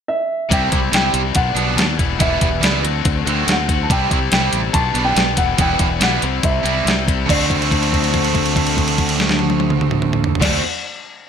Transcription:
0.08 E5
0.49 C2 C3 G3 C4 E4 G5, kick, closed hi-hat
0.70 C2 G3 C4 E4, kick, closed hi-hat
0.91 C2 C3 G3 C4 E4 G5, snare, closed hi-hat
1.14 C2, closed hi-hat
1.33 B1 B2 G3 B3 D4 F#5, kick, closed hi-hat
1.55 B1 B2 G3 B3 D4, closed hi-hat
1.76 D#2 B2 G3 B3 D4, snare, closed hi-hat
1.98 E1 E3 G3 B3 E4, kick, closed hi-hat
2.18 E1 E3 G3 B3 E4 E5, kick, closed hi-hat
2.41 E1 G3 B3 E4, kick, closed hi-hat
2.62 C#2 E3 G3 B3 E4 D5, snare, closed hi-hat
2.83 D2 D3 A3 C4 F#4, closed hi-hat
3.05 D2, kick, closed hi-hat
3.25 D2 D3 A3 C4 F#4, closed hi-hat
3.47 D2 D3 A3 C4 F#4, snare, closed hi-hat
3.52 F#5
3.68 A3 C4 F#4, kick, closed hi-hat
3.83 A5
3.89 C2 C3 G3 C4 E4 G5, kick, closed hi-hat
4.11 C2 G3 C4 E4, kick, closed hi-hat
4.32 C2 C3 G3 C4 E4 G5, snare, closed hi-hat
4.53 A1, closed hi-hat
4.73 B1 B2 G3 B3 D4 A5, kick, closed hi-hat
4.94 B1 B2 G3 B3 D4, closed hi-hat
5.05 G5
5.15 B1 B2 G3 B3 D4, snare, closed hi-hat
5.36 E1 E3 G3 B3 E4 F#5, kick, closed hi-hat
5.57 E1 E3 G3 B3 E4 G5, kick, closed hi-hat
5.79 E1 G3 B3 E4, kick, closed hi-hat
6.00 B1 E3 G3 B3 F#5, snare, closed hi-hat
6.04 E4
6.22 C2 C3 G3 C4 E4, closed hi-hat
6.43 C2 E5, kick, closed hi-hat
6.64 C2 C3 G3 C4 E4, closed hi-hat
6.85 C2 C3 G3 C4 E4, snare, closed hi-hat
7.05 G3 C4 E4, kick, closed hi-hat
7.26 D2 D3 A3 C4 F#4 C5 D5, kick, crash
7.50 kick, crash
7.62 crash
7.71 kick, crash
7.83 crash
7.93 kick, crash
8.04 crash
8.14 kick, crash
8.24 crash
8.35 kick, crash
8.46 crash
8.56 kick, crash
8.67 crash
8.77 kick, crash
8.88 crash
8.98 kick, crash
9.09 crash
9.20 snare
9.29 snare
9.39 high tom
9.50 high tom
9.60 high tom
9.70 mid tom
9.81 mid tom
9.91 mid tom
10.02 mid tom
10.13 mid tom
10.24 floor tom
10.35 floor tom
10.40 D2 D3 A3 C4 F#4 D5, kick, snare, crash
10.44 C5

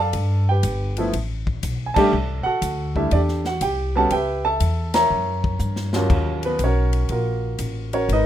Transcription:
Already playing: F#2 A5
0.00 A4 D5 F5
0.13 G2, kick, ride
0.49 G4 B4 G5
0.63 G1, kick, hi-hat pedal, ride
0.97 F3 A3 B3 E4, ride
1.13 A1, kick, ride
1.47 kick
1.63 B1, kick, hi-hat pedal, ride
1.86 G#5
1.94 G3 A3 D4 G4 A4 D5 E5 A5, muted upright bass stroke, kick, crash
2.13 C2
2.43 F#4 A4 F#5, muted upright bass stroke
2.62 D2, kick, hi-hat pedal, ride
2.96 G3 A3 D4 E4 E5, kick
3.11 E2 D4 G4 A4 D5, kick, ride
3.28 snare
3.45 F#5, snare
3.49 F#4
3.61 C2 G4 G5, kick, hi-hat pedal, ride
3.95 G3 B3 C#4 F#4 A4 A5
4.10 C#2 G4 B4 E5 G5, kick, ride
4.45 A4 E5 A5
4.60 E2, kick, hi-hat pedal, ride
4.94 A#4 C#5 E5 A#5, snare, ride
5.10 F#2
5.44 kick
5.59 G2, hi-hat pedal
5.76 snare
5.93 D#2 F#3 A#3 C#4 F4, snare
6.10 D#2, kick, crash
6.43 B3 B4, ride
6.59 B1, kick, hi-hat pedal, ride
6.64 C#4 F#4 A#4 C#5
6.93 ride
7.09 A#1 A#3 F4 F#4 A#4, kick, ride
7.59 A1, kick, hi-hat pedal, ride
7.93 C#4 F#4 A#4 C#5, ride
8.09 G#1, kick, ride
8.13 D#4 A#4 B4 D#5

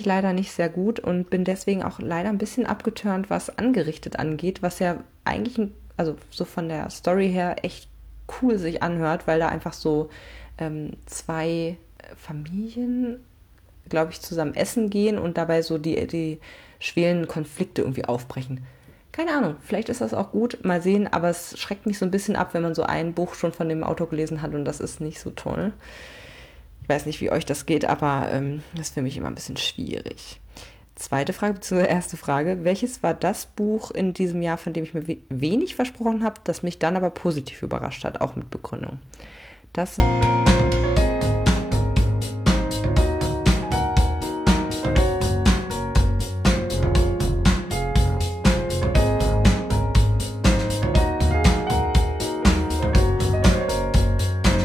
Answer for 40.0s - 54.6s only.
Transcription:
Already playing: A#1 F3 A#3 C4 A#4 F5
40.21 A#2 C#4 A#4, ride
40.45 A#1 F4 C5, kick, snare, clap, ride
40.59 floor tom
40.72 A#1, ride
40.84 F4 C#5
40.96 G#3 A#3 C4 G#4 D#5, kick, closed hi-hat
41.21 G#1, closed hi-hat, floor tom
41.46 kick, snare, clap, closed hi-hat
41.71 G#1 C#4 A#4, closed hi-hat, floor tom
41.96 G#1, kick, closed hi-hat
42.21 G#2, closed hi-hat
42.46 G#1 D#4 C5, kick, snare, clap, closed hi-hat
42.71 G#1, closed hi-hat
42.84 F4 C#5, floor tom
42.96 D#2 F#3 A#3 D#4 F#4 D#5, kick, closed hi-hat
43.21 D#2, closed hi-hat, floor tom
43.46 kick, snare, clap, closed hi-hat
43.62 G#5
43.71 D#2 A#4 F#5, closed hi-hat, floor tom
43.96 D#2, kick, closed hi-hat
44.21 D#3 F#3 A#3 D#4, closed hi-hat
44.46 D#2 D#4 A#4, kick, snare, clap, closed hi-hat
44.70 D#2, closed hi-hat
44.83 D#4 C5, floor tom
44.95 F#1 F#3 A#3 C#4 F#4 C#5, kick, closed hi-hat
45.20 F#1, closed hi-hat, floor tom
45.45 kick, snare, clap, closed hi-hat
45.70 F#1 C#4 A#4, closed hi-hat
45.95 F#1, kick, closed hi-hat
46.19 F#2, closed hi-hat
46.45 F#1 F4 C5, kick, snare, clap, closed hi-hat
46.70 F1 F3 G#3 C#4, closed hi-hat
46.83 F4 C#5, floor tom
46.95 F4 C#5, kick, closed hi-hat
47.20 F1, closed hi-hat, floor tom
47.45 kick, snare, clap, closed hi-hat
47.70 F1 G#4 F5, closed hi-hat
47.95 F1, kick, closed hi-hat
48.20 F2, closed hi-hat
48.44 F1 F4 C5, kick, snare, clap, closed hi-hat
48.69 F1, closed hi-hat
48.82 F4 C#5, floor tom
48.94 G#1 G#3 A#3 C4 G#4 D#5, kick, closed hi-hat
49.20 G#1, closed hi-hat, floor tom
49.45 kick, snare, clap, closed hi-hat
49.70 G#1 C#4 A#4, closed hi-hat, floor tom
49.95 G#1, kick, closed hi-hat
50.20 G#2, closed hi-hat
50.44 G#1 D#4 C5, kick, snare, clap, closed hi-hat
50.58 snare
50.69 G#1, closed hi-hat
50.82 F4 C#5, floor tom
50.94 D#2 F#3 A#3 D#4 F#4 D#5, kick, closed hi-hat
51.20 D#2, closed hi-hat, floor tom
51.31 G#4 F5
51.44 kick, snare, clap, closed hi-hat
51.67 D#2 F#5, closed hi-hat, floor tom
51.71 A#4
51.95 D#2, kick, closed hi-hat
52.19 D#3 F#3 A#3 D#4, closed hi-hat
52.42 D#2 A#4, kick, snare, clap, closed hi-hat
52.47 D#4
52.70 D#2, closed hi-hat
52.79 C5, floor tom
52.84 D#4
52.93 F#1 F#3 A#3 C#4 F#4 C#5, kick, closed hi-hat
53.19 F#1, closed hi-hat, floor tom
53.33 D#5
53.42 C#5, kick, snare, clap, closed hi-hat
53.52 C5
53.61 C#5
53.68 F#1 C#4 A#4, closed hi-hat
53.94 F#1, kick, closed hi-hat
54.19 F#2, closed hi-hat
54.44 F#1 D#4 C5, kick, snare, clap, closed hi-hat
54.58 snare

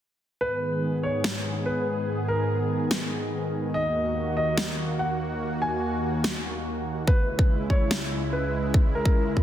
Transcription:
0.41 G#2 D#3 B3 G#4 B4
1.03 C#5
1.24 snare
1.66 B4
2.28 A#4
2.91 snare
3.74 D#2 A#3 F#4 D#5
4.37 D#5
4.57 snare
4.99 F#5
5.62 G#5
6.24 snare
7.07 C#2 C#3 G#3 E4 B4, kick
7.39 kick
7.70 C#5, kick
7.91 snare
8.33 B4
8.74 kick
8.95 A#4
9.05 kick
9.37 kick

